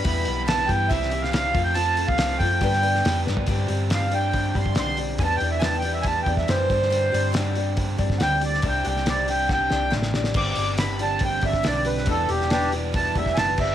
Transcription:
<<
  \new Staff \with { instrumentName = "Accordion" } { \time 4/4 \key g \mixolydian \tempo 4 = 140 b''4 a''8 g''8 e''8. f''16 f''8. g''16 | a''8. f''8. g''2 r8 | r4 f''8 g''4 <b'' c'''>8 c'''8 r8 | \tuplet 3/2 { <aes'' a''>8 g''8 e''8 <aes'' a''>8 g''8 e''8 <aes'' a''>8 g''8 e''8 } c''4~ |
c''4 r2 <fis'' g''>8 d''8 | g''8 <fis'' g''>8 d''8 g''8 <fis'' g''>4 r4 | d'''4 b''8 a''8 g''8 e''8 d''8 b'8 | a'8 g'8 <d' g'>8 r8 a''8 e''8 <aes'' a''>8 e''8 | }
  \new Staff \with { instrumentName = "Steel-string acoustic guitar" } { \time 4/4 \key g \mixolydian <e g b e' g'>8 <b e' g'>8 <g b e' g'>8 <b e' g'>8 <c g c' e' g'>8 <c' e' g'>8 <g c' e' g'>8 <c' f' a'>8 | <f c' f' a'>8 <c' f' a'>8 <f c' f' a'>8 <c' f' a'>8 <g, d g b d' b'>8 <g b d' b'>8 <g b d' b'>8 <g b d' b'>8 | <g, d g c' d' g'>8 <g c' d' g'>8 <g, d g c' d' g'>8 <g c' d' g'>8 <g c' d' g'>8 <g c' d' g'>8 <g, d g c' d' g'>8 <g c' d' g'>8 | <e g b d' g'>8 <b d' g'>8 <e g b d' g'>8 <b d' g'>8 <g b d' g'>8 <b d' g'>8 <e g b d' g'>8 <g c' d' g'>8 |
<g, d g c' d' g'>8 <g c' d' g'>8 <g, d g c' d' g'>8 <g c' d' g'>8 <g c' d' g'>8 <g c' d' g'>8 <g, d g c' d' g'>8 <g c' d' g'>8 | <c g c' d' g'>8 <c' d' g'>8 <c g c' d' g'>8 <c' d' g'>8 <g c' d' g'>8 <c' d' g'>8 <c g c' d' g'>8 <c' d' g'>8 | <g, d g c' d' g'>8 <g c' d' g'>8 <g, d g c' d' g'>8 <g c' d' g'>8 <g c' d' g'>8 <g c' d' g'>8 <g, d g c' d' g'>8 <g c' d' g'>8 | <e g b d' g'>8 <b d' g'>8 <e g b d' g'>8 <b d' g'>8 <g b d' g'>8 <b d' g'>8 <e g b d' g'>8 <g c' d' g'>8 | }
  \new Staff \with { instrumentName = "Overdriven electric guitar" } { \time 4/4 \key g \mixolydian <e, b, e g b e'>8 <e g b e'>8 <e g b e'>4 <c e g c' e'>8 <g c' e'>8 <e g c' e'>8 <f, c f a c' f'>8 | <f, c f a c' f'>8 <f a c' f'>8 <f a c' f'>4 <g, d g b d' g'>8 <g b d' g'>8 <g b d' g'>8 <g b d' g'>8 | <g, d g c' d' g'>4. <g, d g c' d' g'>2~ <g, d g c' d' g'>8 | <e, b, e g e' g'>4. <e, b, e g e' g'>2 <g, d g c' d' g'>8~ |
<g, d g c' d' g'>4 <g, d g c' d' g'>2~ <g, d g c' d' g'>8 r8 | <c g c' d' g'>4. <c g c' d' g'>2~ <c g c' d' g'>8 | <g, d g c' d' g'>4. <g, d g c' d' g'>2~ <g, d g c' d' g'>8 | <e, b, e g e' g'>4. <e, b, e g e' g'>2 <g, d g c' d' g'>8 | }
  \new Staff \with { instrumentName = "Fingered electric bass" } { \clef bass \time 4/4 \key g \mixolydian e,8 b,,4 g,8 c,4. f,8~ | f,8. c,8. fis,8 g,4 f,8 g,8 | g,8 g,2 g,8 b,,4 | e,8 e,2 e,8 fis,8 g,8~ |
g,8 g,2 g,8 d,4 | c,8 c,2 c,8 a,,4 | g,,8 g,,2 g,,8 b,,4 | e,,8 e,,2 e,,8 fis,,8 g,,8 | }
  \new DrumStaff \with { instrumentName = "Drums" } \drummode { \time 4/4 <hho bd>8 hho8 <hho sn>16 sn16 <hho bd>8 <hho bd>16 sn16 hho16 sn16 <hho sn>8 <hho bd>8 | hho8 hho16 bd16 <hho sn>16 sn16 <hho bd>8 <hho bd>16 sn16 hho16 sn16 <hho sn>8 sn16 tomfh16 | <hho bd>8 hho8 <hho sn>8 hho8 <hho bd>8 <hho bd>16 bd16 <hho sn>8 hho8 | <hho bd>8 hho8 <hho sn>8 hho8 <hho bd>8 <hho bd>16 <bd sn>16 <hho sn>8 <hho bd>16 sn16 |
hho8 hho8 <hho sn>8 hho8 <hho bd>8 <hho bd>16 <bd sn>16 <hho sn>8 hho16 sn16 | <hho bd>8 hho16 sn16 <hho sn>8 hho8 <bd sn>8 sn8 sn16 sn16 sn16 sn16 | <cymc bd>8 hho8 <hho sn>8 hho8 <hho bd>8 <hho bd>16 <bd sn>16 <hho sn>8 hho16 sn16 | <hho bd>8 hho16 sn16 <hho sn>8 hho8 <hho bd>8 <hho bd>16 <bd sn>16 <hho sn>8 <cymc bd>8 | }
>>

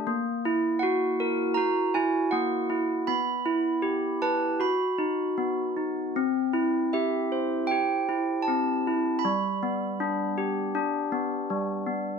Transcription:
\new Staff \with { instrumentName = "Handbells" } { \time 4/4 \key c \lydian \tempo 4 = 79 << { r4 fis''4 ais''8 gis''8 fis''4 | b''4. a''8 b''4. r8 | r4 e''4 g''4 a''4 | b''4. r2 r8 | } \\ { ais8 e'8 fis'8 ais'8 fis'8 e'8 ais8 e'8 | b8 e'8 g'8 b'8 fis'8 dis'8 b8 dis'8 | c'8 e'8 g'8 c''8 g'8 e'8 c'8 e'8 | g8 b8 d'8 g'8 d'8 b8 g8 b8 | } >> }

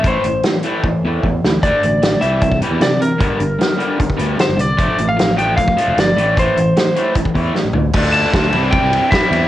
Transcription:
<<
  \new Staff \with { instrumentName = "Lead electric guitar" } { \time 4/4 \key d \minor \tempo 4 = 152 c''4 r2. | d''4. e''4 r8 d''8 bes'8~ | bes'2. c''8 d''8~ | d''8. f''8. g''8 f''4 d''4 |
c''2 r2 | r8 a''4. g''4 e''4 | }
  \new Staff \with { instrumentName = "Overdriven electric guitar" } { \clef bass \time 4/4 \key d \minor <a, e a>8 <a, e>8 <a, e>8 <a, e a>8 <a, e>8 <a, e a>8 <a, e>8 <a, e>8 | <d a d'>8 <d a>8 <d a>8 <c e g>8 <c e>8 <c e g>8 <c e>8 <c e>8 | <g, d g>8 <g, d>8 <g, d>8 <g, d g>8 <g, d>8 <g, d g>8 <g, d>8 <g, d>8 | <f a d'>8 <f a>8 <f a>8 <f a d'>8 <f a>8 <f a d'>8 <f a>8 <a, e a>8 |
<a, e a>8 <a, e>8 <a, e>8 <a, e a>8 <a, e>8 <a, e a>8 <a, e>8 <a, e>8 | <d a d' f'>4 <d a d' f'>8 <c e g c' e'>4. <c e g c' e'>8 <g c' e'>8 | }
  \new Staff \with { instrumentName = "Fingered electric bass" } { \clef bass \time 4/4 \key d \minor a,,8 a,,8 r4. e,8 e,8 d,8 | d,16 r16 a,,4 c,4~ c,16 e,16 c4 | g,,16 r16 g,,8 r4. d,8 r16 g,,16 c,8 | f,,16 r16 a,,2 r16 f,,16 g,,8 a,,8~ |
a,,8 a,,8 r4. e,8 r16 a,,16 d,8 | d,4 d,8 c,8. c,8 r8. e,8 | }
  \new DrumStaff \with { instrumentName = "Drums" } \drummode { \time 4/4 <hh bd>8 hh8 <hh sn>8 hh8 bd4 bd8 sn8 | <hh bd>8 hh8 <hh sn>8 hh8 <hh bd>16 bd16 hh8 <hh sn>8 hh8 | <hh bd>8 hh8 <hh sn>8 hh8 <hh bd>16 bd16 hh8 <hh sn>8 hh8 | <hh bd>8 hh8 <hh sn>8 hh8 <hh bd>16 bd16 hh8 <hh sn>8 hh8 |
<hh bd>8 hh8 <hh sn>8 hh8 <hh bd>16 bd16 <hh bd>8 sn8 tomfh8 | <cymc bd>8 cymr8 <bd cymr sn>8 cymr8 <bd cymr>8 cymr8 <bd cymr sn>8 cymr8 | }
>>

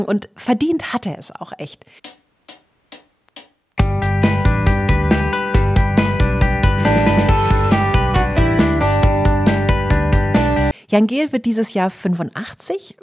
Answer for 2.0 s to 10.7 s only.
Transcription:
<<
  \new Staff \with { instrumentName = "Clean electric guitar" } { \time 4/4 \key g \major \tempo 4 = 137 r1 | g8 g'8 b'8 d'8 g'8 b'8 g'8 b'8 | g8 g'8 b'8 d'8 g'8 b'8 g'8 b'8 | g8 d'8 g'8 b'8 d'8 g'8 d'8 g'8 |
g8 d'8 g'8 b'8 d'8 g'8 d'8 g'8 | }
  \new Staff \with { instrumentName = "Clean electric guitar" } { \time 4/4 \key g \major r1 | r1 | r2. d'4 | a'4 g'4 fis'8 e'4 d'8~ |
d'2. d'4 | }
  \new Staff \with { instrumentName = "Fingered electric bass" } { \clef bass \time 4/4 \key g \major r1 | g,,8 g,,4 a,,8 g,8 d,4 r8 | g,,8 g,,4 b,,4 g,,8 a,,8 g,,8 | g,,8 g,,4 b,,4 a,,8 d,8 g,,8 |
g,,8 g,,4. d,8 g,,8 b,,8 c,8 | }
  \new DrumStaff \with { instrumentName = "Drums" } \drummode { \time 4/4 hh4 hh4 hh4 hh4 | <hh bd>8 hh8 <hh sn>8 <hh bd>8 <hh bd>8 <hh bd>8 <hh sn>8 hh8 | <hh bd>8 <hh bd>8 <hh sn>8 <hh bd>8 <hh bd>8 <hh bd>8 sn16 sn16 sn16 sn16 | <cymc bd>8 <hh bd>8 <hh sn>8 <hh bd>8 <hh bd>8 <hh bd>8 <hh sn>8 hho8 |
<hh bd>8 <hh bd>8 <hh sn>8 <hh bd>8 <hh bd>8 <hh bd>8 <hh sn>8 hho8 | }
>>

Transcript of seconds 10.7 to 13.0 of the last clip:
Jan Gehl wird dieses Jahr 85.